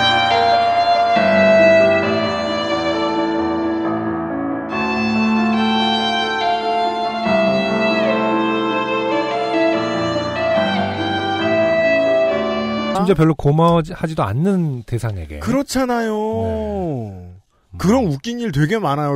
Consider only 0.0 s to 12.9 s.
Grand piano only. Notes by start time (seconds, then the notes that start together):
Already playing: A#1 F2 D4
0.10 F4
0.31 A#4
0.52 D5
0.72 F5
0.95 D5
1.16 G1
1.37 G2
1.58 E4
1.80 G4
2.02 A1
2.24 E2
2.47 E4
2.70 E2
2.93 A4
3.15 E4
3.38 E2
3.62 E4
3.84 A1
4.06 E2
4.30 C#4
4.50 E4
4.72 D2
4.95 A2
5.15 A3
5.36 F4
5.58 A4
5.80 F4
5.99 F5
6.22 A4
6.43 F5
6.63 A4
6.84 F4
7.05 A3
7.25 C2
7.47 C3
7.69 A3
7.89 E4
8.10 A4
8.31 E4
8.50 A4
8.71 E4
8.91 A4
9.12 E4
9.34 A4
9.53 E4
9.74 A#1
9.95 F2
10.14 D4
10.35 F4
10.57 G1
10.77 G2
10.98 E4
11.18 G4
11.39 A1
11.62 E2
11.84 C#4
12.07 G4
12.31 D2
12.54 A2
12.77 D4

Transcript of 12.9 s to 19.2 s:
심지어 별로 고마워하지도 않는 대상에게. 그렇잖아요. 음. 그런 웃긴 일 되게 많아요.